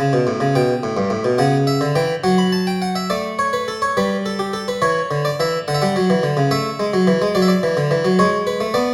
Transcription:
harpsichord
Already playing: A5
0.00 C#3
0.13 B2
0.27 A2
0.40 C#3
0.55 B2 G5
0.83 A2
0.97 G2
1.10 A2
1.24 B2
1.38 C#3 F#5
1.67 E5
1.81 D3
1.96 E3 G5
2.24 F#3 F#5
2.38 B5
2.52 A5
2.67 G5
2.82 F#5
2.95 E5
3.10 A3 D5
3.39 C#5
3.53 B4
3.68 A4
3.82 C#5
3.97 G3 B4
4.26 A4
4.39 G4
4.53 A4
4.68 B4
4.82 E3 C#5
5.11 D3
5.25 D5
5.40 E3 E5
5.68 D3 F#5
5.75 E5
5.82 G3 F#5
5.96 F#3
6.10 E3
6.23 D3
6.37 C#3
6.51 A3 E5
6.80 G#3
6.94 F#3
7.07 E3
7.22 G#3
7.35 F#3 D5
7.42 E5
7.48 D5
7.63 E3
7.77 D3
7.91 E3
8.05 F#3
8.19 G#3 C#5
8.47 B4
8.61 A3
8.74 B3 D5

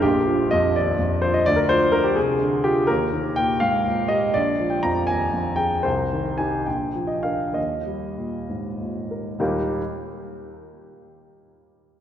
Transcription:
grand piano
0.02 A#1 G4
0.27 F3
0.51 F2 D#5
0.76 D#2 D5
0.99 F2
1.22 F4 C5
1.34 D#5
1.46 D2 D5
1.56 A#4
1.69 F3 C5
1.92 D3 A#4
2.04 G4
2.16 C3 G#4
2.41 D3
2.64 F4 G4
2.87 D#2 A#4
3.13 D#3
3.36 A#2 G5
3.60 G#2 F5
3.86 A#2
4.08 G4 D#5
4.34 A#1 D5
4.60 F3
4.70 G5
4.83 F2 A#5
5.07 D#2 G#5
5.33 F2
5.56 G#4 G5
5.83 C2 C5
6.13 D#3
6.38 D#4 G4 G#5
6.66 A#1 G5
6.95 F3
7.07 D#5
7.23 D4 A#4 F5
7.53 D#2 D#5
7.87 G3
8.18 A#2
8.49 G#2
8.80 A#2
9.11 A#4
9.39 D#2 A#2 G3 A#3 D#4 G4

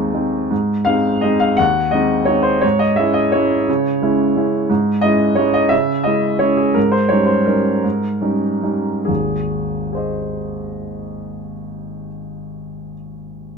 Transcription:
grand piano
Already playing: D#2 G#3 C4 D#4 G#4
0.14 G#3 C4 D#4
0.51 G#2
0.85 G#3 C4 D#4 F5
1.21 G#3 C4 D#4 D#5
1.40 F5
1.57 D#2 F#5
1.91 G#3 C4 D#4 D#5
2.25 G#3 C4 D#4 C#5
2.43 C5
2.61 G#2 C#5
2.79 D#5
2.96 G#3 C#4 E4 E5
3.14 D#5
3.32 G#3 C#4 E4 C#5
3.69 C#3
4.02 G#3 C#4 E4
4.36 G#3 C#4 E4
4.70 G#2
5.01 G#3 C#4 E4 D#5
5.35 G#3 C#4 E4 C#5
5.54 D#5
5.69 C#3 E5
6.04 G#3 C#4 E4 D#5
6.39 G#3 C#4 E4 C#5
6.57 G#4
6.74 G#2 A#4
6.92 C5
7.09 G3 C#4 D#4 C#5
7.26 C5
7.45 G3 C#4 D#4 A#4
7.84 G#2
8.21 G3 C#4 D#4
8.63 G3 C#4 D#4
9.05 G#1 D#2 G#4
9.92 G#4 C5
9.96 D#5

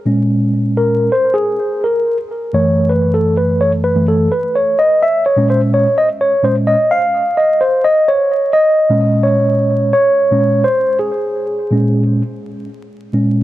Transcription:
tine electric piano
0.05 A#2 G#3 C#4
0.77 A#4
1.12 C5
1.34 G#4
1.84 A#4
2.53 F#2 E3 A3 C#5
2.89 B4
3.14 A4
3.37 B4
3.61 C#5
3.84 B4
3.96 F#2 E3 A3
4.08 A4
4.32 B4
4.55 C#5
4.79 D#5
5.02 E5
5.26 C#5
5.36 A#2 G#3 C#4
5.50 C5
5.74 C#5
5.98 D#5
6.21 C#5
6.43 A#2 G#3 C#4 C5
6.67 D#5
6.91 F5
7.37 D#5
7.61 C5
7.84 D#5
8.08 C#5
8.53 D#5
8.90 A#2 G#3 C#4
9.23 C#5
9.93 C#5
10.31 A#2 G#3 C#4
10.64 C5
10.99 G#4
11.71 A#2 G#3 C#4
13.13 A#2 G#3 C#4

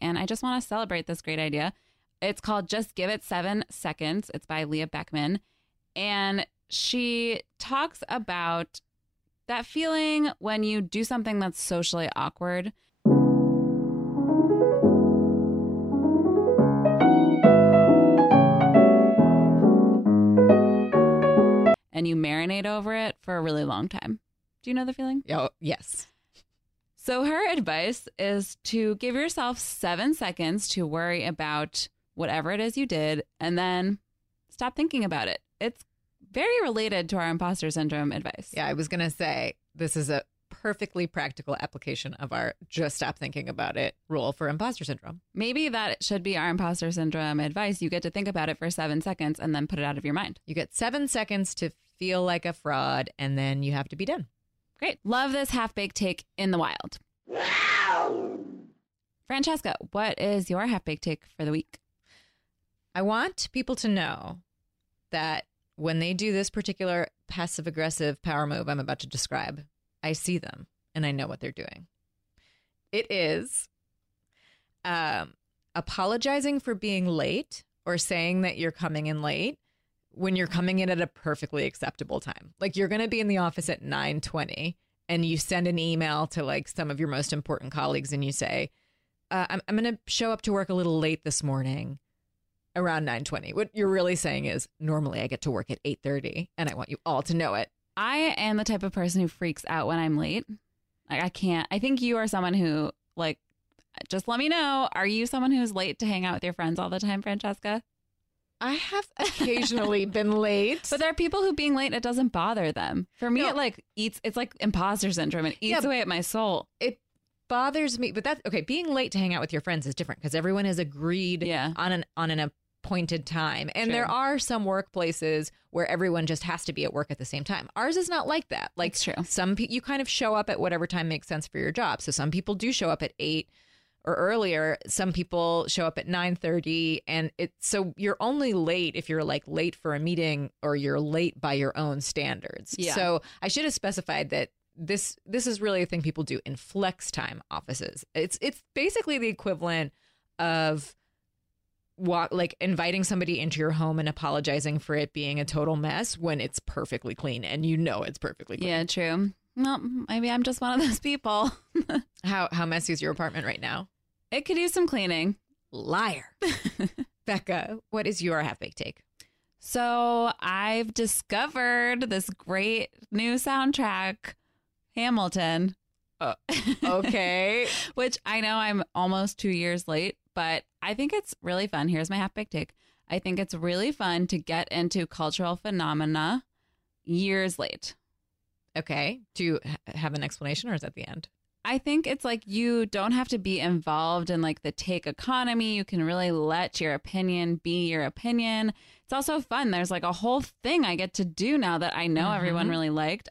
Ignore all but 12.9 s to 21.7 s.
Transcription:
upright piano
13.05 C#2 C#3 E3
13.10 B3
14.16 C#4
14.28 D#4
14.38 E4
14.49 G#4
14.61 B4
14.71 C#5
14.82 F#2 E3 G#3 B3
15.92 C#4
16.03 D#4
16.14 E4
16.25 F#4
16.36 G#4
16.47 B4
16.58 C#2
16.85 D#5
17.00 E3 F#3 B3 C#4 D#4 F#5
17.43 G#1 B4 E5
17.73 E5
17.87 E3 F#3 B3 C#4 D#4
18.17 G#5
18.31 A1 C#3 C#5 G5
18.60 F#5
18.74 G3 A3 B3 C#4 F#4 C#5 E5
19.18 E1 E2
19.62 G3 A3 B3 C#4 F#4
20.06 G#2
20.37 B4
20.49 G#3 B3 F#4 D#5
20.92 D#2 F#4 C#5
21.22 C#5
21.36 G#3 B3 F#4
21.66 E5

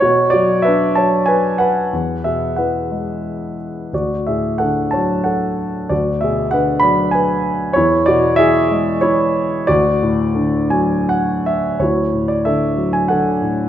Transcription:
grand piano
0.00 B2 F#4 C#5
0.30 F#4 D5
0.35 F#3
0.62 D4 B4 E5
0.95 F#3 C#5 A5
1.26 B4 G#5
1.58 B4 F#5
1.93 E2
2.24 B2 G#4 E5
2.56 E3 B4 F#5
2.91 G#3
3.93 D2 F#4 D5
4.27 A2 G#4 E5
4.58 D3 A4 F#5
4.91 C#5 A5
4.95 F#3
5.24 A4 F#5
5.89 D2 F#4 D5
6.21 B2 G#4 E5
6.51 D3 B4 F#5
6.80 F#3 D5 B5
7.11 B4 G#5
7.73 E2 E4 C#5
8.06 B2 F#4 D5
8.36 E3 G#4 E5
8.71 G#3
9.01 E4 C#5
9.67 D2 F#4 D5
10.03 A2
10.35 D3
10.70 F#3 G#5
11.09 F#5
11.46 E5
11.79 D2 E4 F#4 C#5
12.13 A2
12.28 D5
12.45 D3 A4 E5
12.77 F#3
12.93 G#5
13.08 D3 A4 F#5
13.42 A2

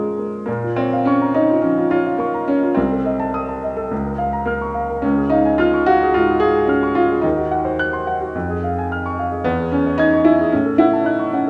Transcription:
grand piano
Already playing: A#2 F3 G#3 A#3 C#4 F4 A#4 C5 F5 A#5 C6
0.18 A#3
0.46 A#2 A#3
0.64 F4
0.76 C4 C#5
0.93 F5
1.05 C#4 C#6
1.22 A#5
1.34 D#4 C#5
1.50 F4
1.62 F3 C#4
1.78 F4
1.91 F4 C#5
2.06 F5
2.18 A#3 C#6
2.34 A#5
2.48 C#4 C#5
2.63 F4
2.75 C2 C4
2.92 A4
3.05 D#5
3.20 A5
3.34 D#6
3.49 A5
3.63 D#5
3.77 A4
3.91 C#2
4.05 A#4
4.18 F5
4.33 A#5
4.46 A#3 F6
4.62 C#6
4.74 F5
4.89 A#4
5.02 C#2 C#4
5.17 G#4
5.30 D#4 F5
5.45 G#5
5.58 F4 F6
5.74 C#6
5.86 F#4 F5
6.03 G#4
6.14 G#2 F4
6.29 G#4
6.40 G#4 F5
6.55 G#5
6.67 C#4 F6
6.83 C#6
6.95 F4 F5
7.11 G#4
7.22 D#2 D#4
7.37 F#4
7.51 F#5
7.65 C5
7.79 F#6
7.93 C6
8.07 F#5
8.21 F#4
8.35 F2
8.50 G#4
8.64 F5
8.78 G#5
8.92 F6
9.06 C#6
9.19 F5
9.32 G#4
9.44 E2 B3
9.60 G#4
9.72 C#4 G#5
9.87 C#5
9.98 D#4 G#6
10.13 C#6
10.25 E4 G#5
10.40 G#4
10.52 A2 C#4
10.66 A4
10.78 E4 F#5
10.93 A5
11.04 D#4 F#6
11.19 C#6
11.33 C#4 F#5

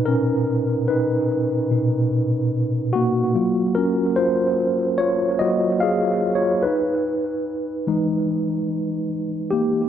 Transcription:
tine electric piano
Already playing: A#2 B2 D#4 B4
0.06 C#4 A#4
0.88 D#4 B4
1.71 A#2 B2 D#4
2.93 A#3 F#4
3.35 F#3 A#3 F4
3.75 C#4 A#4
4.16 F4 C5
4.98 F4 C#5
5.39 F#3 A#3 F4 F#4 D#5
5.80 G#4 F5
6.35 F4 C#5
6.63 D#4 B4
7.87 E3 G#3 D#4
9.51 A#3 G4

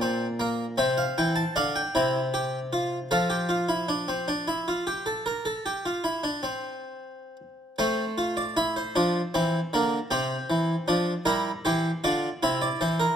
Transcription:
harpsichord
Already playing: A#2 D5
0.01 C4
0.40 A#3
0.78 C3 C4 E5
0.98 F5
1.18 E3 G5
1.36 A5
1.56 D3 D4 F5
1.76 G5
1.95 C3 E4
2.34 G4
2.73 F4
3.11 F3 A4 F5
3.30 G4
3.49 F4
3.69 E4
3.88 D4
4.08 C4
4.28 D4
4.48 E4
4.68 F4
4.87 G4
5.06 A4
5.26 A#4
5.45 A4
5.66 G4
5.85 F4
6.04 E4
6.23 D4
6.43 C4
7.79 A3 C4 C5
8.18 F4
8.37 D5
8.57 E4 E5
8.76 C5
8.96 F3 D4
9.34 E3 C4
9.73 D3 A#3
10.11 C3 C4 G4
10.50 E3
10.88 F3 D4
11.25 G3 E4 A#4
11.65 E3 G4 C5
12.04 D3 F4 D5
12.43 C3 E4 E5
12.62 D5
12.81 E3 C5
13.00 A#4

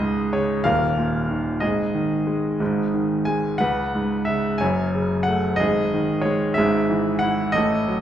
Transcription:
grand piano
Already playing: C#2 G#4 D#5
0.00 G#2
0.33 C#3 C#5
0.64 D#1 D#2 A#4 F5
0.98 A#2
1.30 D#3
1.60 G#1 G#2 G#4 D#5
1.95 D#3
2.27 G#3
2.60 G#1 G#2
2.94 D#3
3.25 G#3 G#5
3.58 C#2 B4 F#5
3.95 G#2
4.25 C#3 E5
4.58 F#1 F#2 C#5 G#5
4.94 C#3
5.23 F#5
5.28 A3
5.56 G#4 D#5
5.60 G#1 G#2
5.94 D#3
6.22 G#3 C#5
6.54 G#1 G#2 G#4 E5
6.89 E3
7.19 E4 F#5
7.52 A1 A2 D#5
7.56 A4
7.88 F#3

